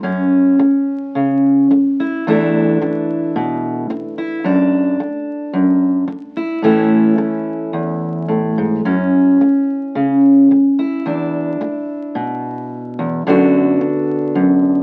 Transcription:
0.03 steel-string acoustic guitar F#2 C#4
0.59 muted steel-string acoustic guitar stroke
1.15 steel-string acoustic guitar C#3
1.71 muted steel-string acoustic guitar stroke
2.00 steel-string acoustic guitar E4
2.27 steel-string acoustic guitar E2 E3 A3 D4 E4
2.81 muted steel-string acoustic guitar stroke
3.36 steel-string acoustic guitar B2
3.90 muted steel-string acoustic guitar stroke
4.18 steel-string acoustic guitar E4
4.44 steel-string acoustic guitar F#2 D4
5.00 muted steel-string acoustic guitar stroke
5.53 steel-string acoustic guitar F#2
6.08 muted steel-string acoustic guitar stroke
6.37 steel-string acoustic guitar E4
6.62 steel-string acoustic guitar A2 E3 A3 C#4 E4
7.18 muted steel-string acoustic guitar stroke
7.73 steel-string acoustic guitar E2
8.28 steel-string acoustic guitar A2
8.58 steel-string acoustic guitar G#2
8.85 steel-string acoustic guitar F#2 C#4
9.41 muted steel-string acoustic guitar stroke
9.95 steel-string acoustic guitar C#3
10.51 muted steel-string acoustic guitar stroke
10.79 steel-string acoustic guitar E4
11.06 steel-string acoustic guitar E2 D4
11.61 muted steel-string acoustic guitar stroke
12.15 steel-string acoustic guitar B2
12.99 steel-string acoustic guitar E2
13.27 steel-string acoustic guitar F#2 D3 B3 D4 F#4
13.81 muted steel-string acoustic guitar stroke
14.35 steel-string acoustic guitar F#2

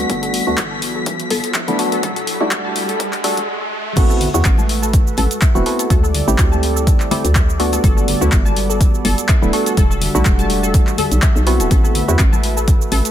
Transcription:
Already playing: analog synth pad G3 A4 D5, synth stab A3 B3 D4 F#4, violin section B6, riser
0.09 fm bass G1, analog synth pad B3 F#4, synth pluck A4, kick, closed hi-hat
0.23 synth pluck A4, closed hi-hat
0.34 open hi-hat
0.47 fm bass D2, synth stab A3 B3 D4 F#4, synth pluck E4
0.57 fm bass G1, kick, clap, closed hi-hat
0.71 synth pluck A5
0.82 open hi-hat
0.95 synth pluck A4
1.06 kick, closed hi-hat
1.20 closed hi-hat
1.30 fm bass G1, synth pluck A4, open hi-hat
1.44 closed hi-hat
1.54 synth pluck E5, kick, clap, closed hi-hat
1.68 fm bass D1, synth stab A3 B3 D4 E4, closed hi-hat
1.79 synth stab A3 B3 D4 F#4, synth pluck A4, open hi-hat
1.92 synth pluck A4, closed hi-hat
2.03 fm bass E1, analog synth pad E4, synth pluck A4, kick, closed hi-hat
2.16 synth pluck A4, closed hi-hat
2.27 open hi-hat
2.40 fm bass B1, synth stab G3 A3 D4 F#4, synth pluck E4
2.51 fm bass E1, kick, clap, closed hi-hat
2.65 synth pluck A5
2.76 open hi-hat
2.89 synth pluck A4, closed hi-hat
3.00 kick, closed hi-hat
3.13 clap, closed hi-hat
3.24 synth stab G3 A3 D4 F#4, synth pluck A4, open hi-hat
3.37 fm bass E1, closed hi-hat
3.96 fm bass A1, analog synth pad A3 F#4 B4 E5, synth stab B3 C4 E4 F#4, synth pluck A4, kick, closed hi-hat, crash, high conga, cabasa
4.10 synth pluck A4, cabasa
4.21 open hi-hat, low conga
4.34 fm bass E2, synth stab B3 C4 E4 F#4, synth pluck E4, cabasa
4.45 fm bass A1, kick, clap, closed hi-hat, cabasa
4.58 synth pluck A5, high conga, cabasa
4.69 open hi-hat
4.82 synth pluck A4, cabasa
4.93 kick, closed hi-hat, cabasa
5.07 cabasa
5.17 fm bass A1, synth pluck A4, open hi-hat, muted conga, high conga
5.31 closed hi-hat, cabasa
5.41 synth pluck E5, kick, clap, closed hi-hat, cabasa
5.55 fm bass E1, synth stab B3 C4 E4 F#4, cabasa
5.66 synth stab B3 C4 E4 F#4, synth pluck A4, open hi-hat
5.79 synth pluck A4, closed hi-hat, cabasa
5.90 fm bass D2, analog synth pad G3 E4 A4 D5, synth pluck A4, kick, closed hi-hat, high conga, cabasa
6.03 synth pluck A4, cabasa
6.14 open hi-hat, low conga
6.28 fm bass A1, synth stab A3 C4 E4 G4, synth pluck E4, cabasa
6.38 fm bass D2, kick, clap, closed hi-hat, cabasa
6.52 synth pluck A5, high conga, cabasa
6.63 open hi-hat
6.76 synth pluck A4, cabasa
6.87 kick, closed hi-hat, cabasa
7.00 clap, cabasa
7.11 synth stab A3 C4 E4 G4, synth pluck A4, open hi-hat, muted conga, high conga, low conga
7.24 fm bass D2, closed hi-hat, cabasa
7.35 synth pluck E5, kick, clap, closed hi-hat, cabasa
7.50 cabasa
7.60 synth stab A3 B3 D4 F#4, synth pluck A4, open hi-hat
7.72 synth pluck A4, closed hi-hat, muted conga, cabasa
7.84 fm bass G1, analog synth pad B3 F#4 A4, synth pluck A4, kick, closed hi-hat, high conga, cabasa
7.97 synth pluck A4, cabasa
8.08 open hi-hat, low conga
8.21 fm bass D2, synth stab A3 B3 D4 F#4, synth pluck E4, cabasa
8.32 fm bass G1, kick, clap, closed hi-hat, cabasa
8.45 synth pluck A5, high conga, cabasa
8.56 open hi-hat
8.70 synth pluck A4, cabasa
8.81 kick, closed hi-hat, cabasa
8.95 cabasa
9.05 fm bass G1, synth pluck A4, open hi-hat, muted conga, high conga
9.18 closed hi-hat, cabasa
9.29 synth pluck E5, kick, clap, closed hi-hat, cabasa
9.42 fm bass D1, synth stab A3 B3 D4 E4, cabasa
9.53 synth stab A3 B3 D4 F#4, synth pluck A4, open hi-hat
9.66 synth pluck A4, closed hi-hat, cabasa
9.77 fm bass E1, analog synth pad G3 D4 E5, synth pluck A4, kick, closed hi-hat, high conga, cabasa
9.91 synth pluck A4, cabasa
10.01 open hi-hat, low conga
10.15 fm bass B1, synth stab G3 A3 D4 F#4, synth pluck E4, cabasa
10.25 fm bass E1, kick, clap, closed hi-hat, cabasa
10.39 synth pluck A5, closed hi-hat, high conga, cabasa
10.50 open hi-hat
10.63 synth pluck A4, cabasa
10.74 kick, closed hi-hat, cabasa
10.87 clap, cabasa
10.98 synth pluck A4, open hi-hat, muted conga, high conga, low conga
11.12 fm bass B1, closed hi-hat, cabasa
11.22 synth pluck E5, kick, clap, closed hi-hat, cabasa
11.36 fm bass B1, cabasa
11.47 synth stab B3 C4 E4 F#4, synth pluck A4, open hi-hat
11.60 fm bass D1, synth pluck A4, closed hi-hat, muted conga, cabasa
11.71 fm bass A1, analog synth pad A3 B4, synth pluck A4, kick, closed hi-hat, high conga, cabasa
11.84 synth pluck A4, cabasa
11.95 open hi-hat, low conga
12.08 fm bass E2, synth stab B3 C4 E4 F#4, synth pluck E4, cabasa
12.19 fm bass A1, kick, clap, closed hi-hat, cabasa
12.33 synth pluck A5, high conga, cabasa
12.43 open hi-hat
12.57 synth pluck A4, cabasa
12.68 kick, closed hi-hat, cabasa
12.82 cabasa
12.92 fm bass A1, synth pluck A4, open hi-hat, muted conga, high conga
13.05 closed hi-hat, cabasa

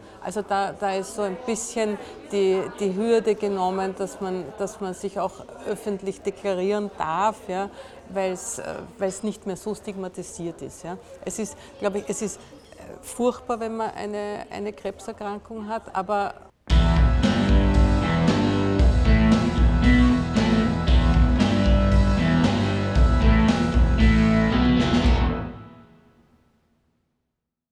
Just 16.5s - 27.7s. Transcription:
16.70 fingered electric bass E1, overdriven electric guitar E2 E3, tonewheel organ B3 E4 E5 G#5, kick, open hi-hat
16.97 fingered electric bass E1, overdriven electric guitar E2, kick
17.23 fingered electric bass G1, overdriven electric guitar G2 G3, snare, open hi-hat
17.49 kick
17.74 kick, open hi-hat
18.01 fingered electric bass E1, overdriven electric guitar E2 E3
18.27 fingered electric bass G1, overdriven electric guitar G2 G3, snare, open hi-hat
18.79 fingered electric bass E1, overdriven electric guitar E2, kick, open hi-hat
19.05 fingered electric bass A1, overdriven electric guitar A2 A3, kick
19.31 fingered electric bass E1, overdriven electric guitar E2, snare, open hi-hat
19.57 fingered electric bass E1, overdriven electric guitar E2, kick
19.83 fingered electric bass B1, overdriven electric guitar B2 B3, kick, open hi-hat
20.09 fingered electric bass E1, overdriven electric guitar E2
20.35 fingered electric bass A1, overdriven electric guitar A2 A3, snare, open hi-hat
20.50 snare
20.61 fingered electric bass E1, overdriven electric guitar E2
20.87 fingered electric bass E1, overdriven electric guitar E2 E3, tonewheel organ E4 B4 E5 G#5, kick, open hi-hat
21.13 fingered electric bass E1, overdriven electric guitar E2, kick
21.38 fingered electric bass G1, overdriven electric guitar G2 G3, snare, open hi-hat
21.66 kick
21.92 kick, open hi-hat
22.16 fingered electric bass E1, overdriven electric guitar E2 E3
22.43 fingered electric bass G1, overdriven electric guitar G2 G3, snare, open hi-hat
22.57 snare
22.95 fingered electric bass E1, overdriven electric guitar E2, kick, open hi-hat
23.21 fingered electric bass A1, overdriven electric guitar A2 A3, kick
23.45 fingered electric bass E1, overdriven electric guitar E2, snare, open hi-hat
23.73 fingered electric bass E1, overdriven electric guitar E2, kick
23.98 fingered electric bass A1, overdriven electric guitar A2 A3, kick, open hi-hat
24.50 fingered electric bass B1, overdriven electric guitar B2 B3, high tom
24.65 mid tom
24.77 fingered electric bass E1, overdriven electric guitar E2 E3, snare
24.93 snare
25.02 fingered electric bass E1, overdriven electric guitar E2 B2 E3, tonewheel organ B3 E4 G#4 E5, kick, crash

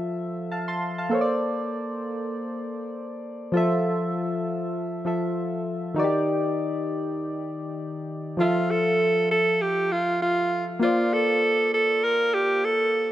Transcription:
Already playing: synth keys F3 F4 A4 E5
0.52 synth keys F5 A5
0.68 synth keys A5 C6
0.98 synth keys F5 A5
1.09 synth keys A#3 A4 C5
1.15 synth keys C#5
1.21 synth keys D5
3.52 synth keys F3 F4 A4
3.57 synth keys E5
5.05 synth keys F3 F4 A4 E5
5.94 synth keys D#3 D#4 F#4
5.99 synth keys D5
6.04 synth keys G4
8.37 synth keys F3 F4 A4, alto saxophone F4
8.42 synth keys E5
8.71 alto saxophone A4
9.31 alto saxophone A4
9.62 alto saxophone G4
9.92 alto saxophone F4
10.22 alto saxophone F4
10.80 synth keys A#3 F4 C5, alto saxophone F4
10.85 synth keys D5
11.13 alto saxophone A4
11.74 alto saxophone A4
12.04 alto saxophone A#4
12.34 alto saxophone G4
12.65 alto saxophone A4

